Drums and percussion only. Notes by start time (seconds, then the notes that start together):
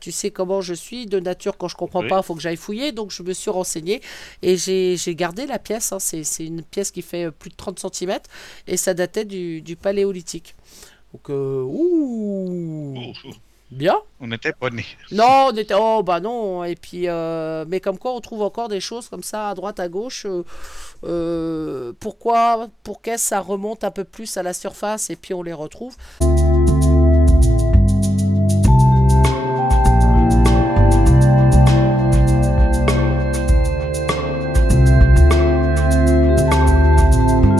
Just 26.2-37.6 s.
26.21 cabasa
26.37 cabasa
26.67 cabasa
26.82 cabasa
27.28 kick, cabasa
27.42 cabasa
27.59 cabasa
27.73 kick
27.88 cabasa
28.03 cabasa
28.19 cabasa
28.50 cabasa
28.64 kick, cabasa
28.79 cabasa
29.10 cabasa
29.24 cross-stick, cabasa
29.71 kick, cabasa
29.85 cabasa
30.01 cabasa
30.16 kick
30.31 cabasa
30.45 cross-stick, cabasa
30.92 cabasa
31.06 cabasa
31.21 cabasa
31.52 cabasa
31.67 cross-stick, cabasa
32.13 kick, cabasa
32.28 cabasa
32.43 cabasa
32.58 kick
32.73 cabasa
32.88 cross-stick, cabasa
33.34 cabasa
33.48 kick, cabasa
33.65 cabasa
33.94 cabasa
34.09 cross-stick, cabasa
34.55 kick, cabasa
34.70 cabasa
34.86 cabasa
35.01 kick
35.17 cabasa
35.31 cross-stick, cabasa
35.77 cabasa
35.91 cabasa
36.07 cabasa
36.38 cabasa
36.52 cross-stick, cabasa
36.67 kick, cabasa
36.98 kick, cabasa
37.12 cabasa
37.28 cabasa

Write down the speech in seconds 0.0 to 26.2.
tu sais comment je suis de nature quand je comprends Oui. pas faut que j'aille fouiller donc je me suis renseigné et j'ai j'ai gardé la pièce hein, c'est c'est une pièce qui fait euh, plus de 30 cm et ça datait du, du paléolithique. Donc euh, ouh bien on n'était pas nés. non, on était. Oh, bah non. Et puis, euh, mais comme quoi, on trouve encore des choses comme ça à droite, à gauche. euh, euh, pourquoi, pour qu'est-ce ça remonte un peu plus à la surface et puis on les retrouve.